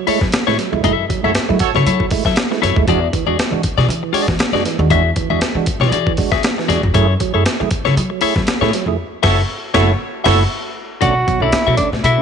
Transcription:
0.07 G#3 A3 E4 A4 C#5, muted upright bass stroke, open hi-hat
0.21 F#3, muted clean electric guitar stroke, kick, snare
0.32 muted clean electric guitar stroke, muted upright bass stroke, snare, closed hi-hat
0.47 A2 G#3 A3 E4 A4 C#5, snare
0.58 F#3, snare, closed hi-hat
0.72 F2 G#3 A3 E4, muted clean electric guitar stroke
0.83 F#2 G#3 A3 E4 A4 E5, kick, closed hi-hat
1.09 F#3, muted clean electric guitar stroke, kick, closed hi-hat
1.23 F#2 G#3 A3 E4 F#4 A4 C#5 E5
1.34 muted clean electric guitar stroke, muted upright bass stroke, snare, closed hi-hat
1.49 F#3 G#3 A3 E4, muted clean electric guitar stroke
1.59 F#4 A4 C#5, kick, closed hi-hat
1.74 C#3 F#3 E4 A4 C#5, snare
1.86 F#3 A3 E4 A4 C#5, closed hi-hat
2.00 F#3, kick
2.11 G#3 A3 E4, muted clean electric guitar stroke, muted upright bass stroke, kick, open hi-hat
2.25 F#3 E4 A4 E5, kick, snare
2.36 muted clean electric guitar stroke, snare, closed hi-hat
2.51 G#3 A3 E4, muted clean electric guitar stroke, snare
2.62 F#2 F#3 E4 A4 C#5, snare, closed hi-hat
2.76 D#2 G#3 A3 E4, muted clean electric guitar stroke, kick
2.88 E2 G#3 D4 F#4 G#4 D5, kick, closed hi-hat
3.13 E3, muted clean electric guitar stroke, kick, closed hi-hat
3.26 E2 G#3 D4 F#4 G#4 D5
3.37 muted upright bass stroke, muted clean electric guitar stroke, snare, closed hi-hat
3.51 E3 G#3 D4 F#4, muted clean electric guitar stroke
3.63 kick, closed hi-hat
3.77 B2 E3 F#4 G#4 D5, snare
3.88 E3 D4 F#4, muted clean electric guitar stroke, closed hi-hat
4.03 E3, muted clean electric guitar stroke
4.13 G#3 D4 F#4 G#4 D5, muted upright bass stroke, open hi-hat
4.28 E3, muted clean electric guitar stroke, kick, snare
4.39 muted upright bass stroke, muted clean electric guitar stroke, snare, closed hi-hat
4.52 F#2 G#3 D4 F#4 G#4 D5, snare
4.64 E3, muted clean electric guitar stroke, snare, closed hi-hat
4.79 D#2 G#3 D4 F#4, muted clean electric guitar stroke
4.90 E2 G#3 D4 F#4 G#4 E5, kick, closed hi-hat
5.16 E3, muted clean electric guitar stroke, kick, closed hi-hat
5.30 E2 G#3 D4 F#4 G#4 E5
5.40 muted upright bass stroke, muted clean electric guitar stroke, snare, closed hi-hat
5.55 E3 G#3 D4 F#4, muted clean electric guitar stroke
5.66 kick, closed hi-hat
5.80 B2 E3 F#4 G#4 D5, snare
5.91 E3 D4 F#4 G#4 D5, closed hi-hat
6.07 E3, kick
6.17 G#3 D4 F#4, muted clean electric guitar stroke, muted upright bass stroke, kick, open hi-hat
6.32 E3 F#4 G#4 E5, kick, snare
6.43 D4 F#4, snare, closed hi-hat
6.58 E3, muted clean electric guitar stroke, snare
6.68 E2 G#3 D4 F#4 G#4 D5, snare, closed hi-hat
6.83 F2, muted clean electric guitar stroke, kick
6.94 F#2 A3 E4 G#4 A4 C#5, kick, closed hi-hat
7.20 F#3, muted clean electric guitar stroke, kick, closed hi-hat
7.34 F#2 A3 E4 G#4 A4 C#5
7.45 muted clean electric guitar stroke, muted upright bass stroke, snare, closed hi-hat
7.60 F#3 A3 E4 G#4, muted clean electric guitar stroke
7.71 kick, closed hi-hat
7.85 C#3 F#3 E4 A4 C#5, snare
7.96 F#3 E4 G#4, muted clean electric guitar stroke, closed hi-hat
8.10 F#3, muted clean electric guitar stroke
8.21 A3 E4 G#4 A4 C#5, muted upright bass stroke, open hi-hat
8.36 F#3, muted clean electric guitar stroke, kick, snare
8.47 muted upright bass stroke, muted clean electric guitar stroke, snare, closed hi-hat
8.61 A2 A3 E4 G#4 A4 C#5, snare
8.73 F#3, snare, closed hi-hat
8.86 F2 A3 E4 G#4, muted clean electric guitar stroke
9.22 F#1 E4 F#4 A4 C#5 E5, kick, snare, crash
9.73 F#1 A3 E4 F#4 A4 C#5, kick, snare
10.24 F#1 A3 E4 F#4 A4 C#5 E5, kick, snare, crash
11.01 B1 A3 C#4 D4 F#4 A4 D5, kick, closed hi-hat
11.16 muted clean electric guitar stroke
11.27 B2 F#3, muted clean electric guitar stroke, kick, closed hi-hat
11.40 B1 A3 C#4 D4 E4 F#4 A4 D5
11.52 C#4 D4, muted upright bass stroke, muted clean electric guitar stroke, snare, closed hi-hat
11.67 B2 F#3 F#4 A4 E5
11.77 A3 C#4 D4, kick, closed hi-hat
11.92 A2, muted clean electric guitar stroke, snare
12.04 B2 E4 F#4 A4 E5, closed hi-hat
12.18 A3 C#4 D4

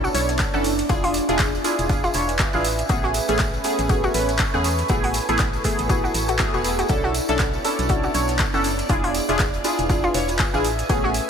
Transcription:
Already playing: B3 C#4 D4 E4 A4 C#5 D5 A5
0.04 F#4, tambourine
0.14 B1 C#4 D4 E4 C#5, closed hi-hat, open hi-hat, tambourine
0.29 snare, closed hi-hat, tambourine
0.39 A4, kick, snare, clap, closed hi-hat, tambourine
0.54 F#1 C#4 D4 E4 A4 F#5, tambourine
0.64 open hi-hat, tambourine
0.79 closed hi-hat, tambourine
0.89 E1 D4 E4 F4 G#4 G#5, kick, closed hi-hat, tambourine
1.04 F4, open hi-hat
1.14 snare, closed hi-hat, open hi-hat, tambourine
1.29 E1 D4 E4 F4 G#4 E5, closed hi-hat, tambourine
1.39 kick, snare, clap, closed hi-hat, tambourine
1.51 B4, closed hi-hat, tambourine
1.64 D4 E4 F4 G#4, closed hi-hat, open hi-hat, tambourine
1.69 G#5
1.79 E1, closed hi-hat, tambourine
1.89 D4 E4 F4 G#4, kick, closed hi-hat, tambourine
2.04 F4, tambourine
2.14 E1 D4 E4 F4 C#5, closed hi-hat, open hi-hat, tambourine
2.29 closed hi-hat, tambourine
2.39 G#4, kick, snare, clap, closed hi-hat, tambourine
2.53 A1 D4 E4 F4 G#4 F5, tambourine
2.64 C#4 A4 B4, closed hi-hat, open hi-hat, tambourine
2.78 closed hi-hat, tambourine
2.89 A1 A3 B3 C#4 F#4 G#4, kick, closed hi-hat, tambourine
3.04 F#4, snare
3.14 closed hi-hat, open hi-hat, tambourine
3.28 A1 A3 B3 C#4 G#4, closed hi-hat, tambourine
3.39 kick, snare, clap, closed hi-hat, tambourine
3.54 tambourine
3.64 A3 B3 C#4 G#4 B5 C#6, closed hi-hat, open hi-hat, tambourine
3.79 A1, closed hi-hat, tambourine
3.89 A3 B3 C#4 F#4 G#4, kick, closed hi-hat, tambourine
4.04 F#4, tambourine
4.14 A1 A3 B3 C#4 B4, closed hi-hat, open hi-hat, tambourine
4.29 snare, closed hi-hat, tambourine
4.39 A4, kick, snare, clap, closed hi-hat, tambourine
4.54 E2 A3 B3 C#4 G#4 F#5, tambourine
4.64 open hi-hat, tambourine
4.79 closed hi-hat, tambourine
4.88 A1 A3 B3 E4 F#4 G#4 A4, kick, closed hi-hat, tambourine
5.04 F#4, open hi-hat
5.09 C#5
5.14 snare, closed hi-hat, open hi-hat, tambourine
5.29 A1 A3 B3 E4 G#4, closed hi-hat, tambourine
5.39 kick, snare, clap, closed hi-hat, tambourine
5.53 closed hi-hat, tambourine
5.64 A3 B3 E4 G#4, kick, closed hi-hat, open hi-hat, tambourine
5.79 A1 A4, closed hi-hat, tambourine
5.89 A3 B3 E4 F#4 G#4, kick, closed hi-hat, tambourine
6.04 F#4, tambourine
6.14 A1, closed hi-hat, open hi-hat, tambourine
6.28 F#4, closed hi-hat, tambourine
6.39 A3 B3 E4 F#4 G#4, kick, snare, clap, closed hi-hat, tambourine
6.54 E1 A3 B3 E4 F#4 G#4, tambourine
6.64 A3 B3 E4 G#4, closed hi-hat, open hi-hat, tambourine
6.79 F#4, closed hi-hat, tambourine
6.88 B1 B3 C#4 D4 E4 F#4 A4 C#5 D5 A5, kick, closed hi-hat, tambourine
7.03 F#4, snare
7.14 closed hi-hat, open hi-hat, tambourine
7.28 B1 C#4 D4 E4 A4, closed hi-hat, tambourine
7.39 kick, snare, clap, closed hi-hat, tambourine
7.44 D4
7.53 tambourine
7.64 C#4 D4 E4 A4, closed hi-hat, open hi-hat, tambourine
7.79 B1, closed hi-hat, tambourine
7.89 C#4 D4 E4 F#4 A4, kick, closed hi-hat, tambourine
8.04 F#4, tambourine
8.14 B1 C#4 D4 E4 C#5, closed hi-hat, open hi-hat, tambourine
8.28 snare, closed hi-hat, tambourine
8.39 A4, kick, snare, clap, closed hi-hat, tambourine
8.54 F#1 C#4 D4 E4 A4 F#5, tambourine
8.64 open hi-hat, tambourine
8.79 closed hi-hat, tambourine
8.89 E1 D4 E4 F4 G#4 G#5, kick, closed hi-hat, tambourine
9.04 F4, open hi-hat
9.14 snare, closed hi-hat, open hi-hat, tambourine
9.29 E1 D4 E4 F4 G#4, closed hi-hat, tambourine
9.33 B4
9.39 kick, snare, clap, closed hi-hat, tambourine
9.52 E5, closed hi-hat, tambourine
9.64 D4 E4 F4 G#4, closed hi-hat, open hi-hat, tambourine
9.69 G#5
9.79 E1, closed hi-hat, tambourine
9.89 D4 E4 F4 G#4, kick, closed hi-hat, tambourine
10.04 F4, tambourine
10.14 E1 D4 E4 F4 C#5, closed hi-hat, open hi-hat, tambourine
10.28 closed hi-hat, tambourine
10.39 G#4, kick, snare, clap, closed hi-hat, tambourine
10.54 A1 D4 E4 F4 G#4 F5, tambourine
10.64 C#4 A4 B4, closed hi-hat, open hi-hat, tambourine
10.79 closed hi-hat, tambourine
10.89 A1 A3 B3 C#4 F#4 G#4, kick, closed hi-hat, tambourine
11.04 F#4, snare
11.14 closed hi-hat, open hi-hat, tambourine

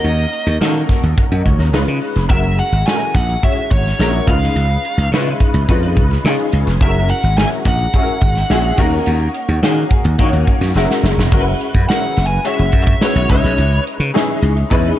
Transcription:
Already playing: A#3 C#4 D#4 F#4 A#4 D#5
0.04 D#2, closed hi-hat
0.18 closed hi-hat
0.33 closed hi-hat
0.47 D#2, closed hi-hat
0.60 D#3 A#3 C#4 D#4 F#4 A4, snare
0.68 A#4
0.75 closed hi-hat
0.89 kick, snare, closed hi-hat
1.03 D#2, closed hi-hat
1.17 A#4 F#5, kick, closed hi-hat
1.31 F#2 F#4 D#5, closed hi-hat
1.45 C#2 C#5, kick, closed hi-hat
1.59 D#2 C#4 A#4, snare, closed hi-hat
1.73 C#2 G#3 C#4 D#4 F4 B4, snare
1.88 C#3, closed hi-hat
2.02 open hi-hat
2.16 F1, snare, closed hi-hat
2.28 F#1 G#3 C#4 E4 F#4 A#4 E5, kick, closed hi-hat
2.44 closed hi-hat
2.58 F#5, closed hi-hat
2.72 G#1, closed hi-hat
2.86 G#3 C#4 E4 F#4 A4 G#5, snare
2.93 A#4
3.00 closed hi-hat
3.15 A#1 F#5, kick, snare, closed hi-hat
3.29 closed hi-hat
3.43 G#3 C#4 E4 F#4 C#5 E5, kick, closed hi-hat
3.57 closed hi-hat
3.71 G#1 C#5, kick, closed hi-hat
3.86 snare, closed hi-hat
3.99 A#1 G#3 C#4 E4 F#4 A#4, snare
4.14 closed hi-hat
4.27 C#2 G#3 C#4 D#4 F4 B4 F5, kick, closed hi-hat
4.42 snare, closed hi-hat
4.55 C#2, closed hi-hat
4.70 closed hi-hat
4.85 closed hi-hat
4.98 C#2, closed hi-hat
5.12 C#3 G#3 C#4 D#4 E4 B4, snare
5.20 F4
5.27 closed hi-hat
5.40 kick, closed hi-hat
5.54 C#2, closed hi-hat
5.69 F2 G#3 C#4 D#4 F4 B4, kick, closed hi-hat
5.83 closed hi-hat
5.97 C#2, kick, closed hi-hat
6.11 snare, closed hi-hat
6.24 C#3 G#3 C#4 D#4 F4 G#4, snare
6.39 closed hi-hat
6.52 C#2, closed hi-hat
6.67 F1, snare, closed hi-hat
6.81 F#1 G#3 C#4 E4 F#4 A#4 E5, kick, closed hi-hat
6.94 closed hi-hat
7.09 F#5, closed hi-hat
7.23 G#1, closed hi-hat
7.38 G#3 C#4 E4 F#4 A#4 G#5, snare
7.51 closed hi-hat
7.65 A#1 F#5, kick, snare, closed hi-hat
7.79 closed hi-hat
7.93 G#3 C#4 E4 F#4 G#4, kick, closed hi-hat
8.02 A#4
8.07 closed hi-hat
8.21 G#1, kick, closed hi-hat
8.35 snare, closed hi-hat
8.50 A#1 G#3 C#4 E4 F#4 G#4, snare
8.63 closed hi-hat
8.77 D#2 A#3 C#4 D#4 F#4 A#4, kick, closed hi-hat
8.91 closed hi-hat
9.06 D#2, closed hi-hat
9.19 closed hi-hat
9.35 closed hi-hat
9.48 D#2, closed hi-hat
9.62 D#3 A#3 C#4 D#4 F#4 G#4, snare
9.76 closed hi-hat
9.91 kick, closed hi-hat
10.04 D#2, closed hi-hat
10.18 D#3 A#3 C#4 D#4 F#4 C#5, kick, closed hi-hat
10.33 D#2, closed hi-hat
10.47 kick, closed hi-hat
10.61 F#2, snare, closed hi-hat
10.75 F#1 G#3 C#4 E4 F#4 A#4, snare
10.91 snare
11.03 F#1, snare
11.18 E1, snare
11.32 F#1 G#3 C#4 E4 F#4 A#4, kick, crash
11.40 B4
11.61 closed hi-hat
11.75 F#2, kick, closed hi-hat
11.88 G#3 C#4 E4 F#4 A#4 F#5, snare
12.02 closed hi-hat
12.17 F#1, snare, closed hi-hat
12.27 G#5, closed hi-hat
12.44 G#3 C#4 E4 F#4 C#5 E5, closed hi-hat
12.58 F#1, closed hi-hat
12.72 F#2, kick, closed hi-hat
12.84 E5, kick, closed hi-hat
13.01 G#3 C#4 E4 F#4 B4 C#5, snare
13.15 B1, closed hi-hat
13.29 C#2 G#3 C#4 D#4 E4 B4 C#5, kick, open hi-hat
13.44 B1, closed hi-hat
13.58 C#2, closed hi-hat
13.87 closed hi-hat
14.00 C#3, closed hi-hat
14.14 G#3 C#4 D#4 E4 G#4, snare
14.29 closed hi-hat
14.42 C#2, closed hi-hat
14.57 closed hi-hat
14.70 E2 G#3 C#4 D#4 E4 B4, kick, closed hi-hat
14.85 closed hi-hat

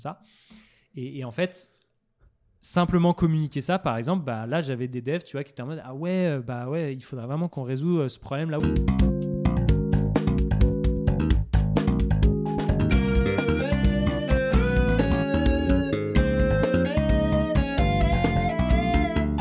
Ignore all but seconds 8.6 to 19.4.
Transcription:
Already playing: D3 G3 C4 F4 A#4
8.63 D#2
8.76 kick, closed hi-hat
8.88 C2
8.99 D3 G3 C4 F4 C5, kick, closed hi-hat
9.22 closed hi-hat
9.33 muted slap bass stroke
9.45 A#1, closed hi-hat
9.56 A#1
9.67 G#1 D#3 G#3 C#4 F#4 A#4, kick, closed hi-hat
9.92 G#1, snare, closed hi-hat
10.14 D#3 G#3 C#4 F#4 A#4, snare, closed hi-hat
10.27 B1
10.38 kick, closed hi-hat
10.51 G#1
10.59 D#3 G#3 C#4 F#4 B4, kick, closed hi-hat
10.84 kick, closed hi-hat
10.96 muted slap bass stroke
11.07 F#1, closed hi-hat
11.19 D#2
11.30 G#1, kick, closed hi-hat
11.53 G#1, kick, snare, closed hi-hat
11.75 D#3 G#3 C#4 F#4 A#4, snare, closed hi-hat
11.87 B1
12.00 kick, closed hi-hat
12.10 G#1
12.22 D#3 G#3 C#4 F#4 G#4, kick, closed hi-hat
12.46 G#5, snare, closed hi-hat
12.57 muted slap bass stroke, snare
12.68 F#1 D#5, mid tom
12.79 D#2, floor tom
12.90 C2 D3 G3 A#3 C4 F4 A#4, kick, closed hi-hat
13.15 kick, closed hi-hat
13.26 G2
13.37 D3 G3 C4 F4 A#4, snare, closed hi-hat
13.48 D#2
13.59 D4 D5, snare, closed hi-hat
13.72 C2
13.81 D3 G3 C4 F4 A#4, kick, snare, closed hi-hat
14.06 C2, closed hi-hat
14.28 C2 C4 C5, kick, closed hi-hat
14.41 muted slap bass stroke
14.51 B1 D#3 G#3 B3 C#4 F#4 B4, kick, closed hi-hat
14.76 kick, closed hi-hat
14.88 A1
14.98 D#3 G#3 C#4 F#4 G#4 C#5, snare, closed hi-hat
15.11 A1
15.22 closed hi-hat
15.34 D#2
15.44 D#3 C#4 F#4 G#4 A4, kick, closed hi-hat
15.69 F#2, kick, closed hi-hat
15.92 G#2, closed hi-hat
16.14 C#2 F3 A#3 D#4 G#4 C5, kick, closed hi-hat
16.18 C4
16.39 kick, closed hi-hat
16.50 G#1
16.60 F3 A#3 D#4 G#4 C#5, snare, closed hi-hat
16.74 F2
16.86 D#4 D#5, closed hi-hat
16.97 C#2
17.07 F3 A#3 D#4 G#4 C5, kick, closed hi-hat
17.32 C#2, closed hi-hat
17.55 C#2 C#4 C#5, kick, closed hi-hat
17.66 muted slap bass stroke
17.77 G1 E3 A3 D4 F4 G4 B4 F5, kick, closed hi-hat
18.01 F4 F5, kick, closed hi-hat
18.12 F1
18.23 E3 A3 D4 G4 A4, snare, closed hi-hat
18.35 F1
18.48 E4 E5, closed hi-hat
18.59 B1
18.70 F3 A3 D4 F4 G4 A4 F5, kick, closed hi-hat
18.94 D2, kick, closed hi-hat
19.05 E4 E5
19.16 D2, closed hi-hat

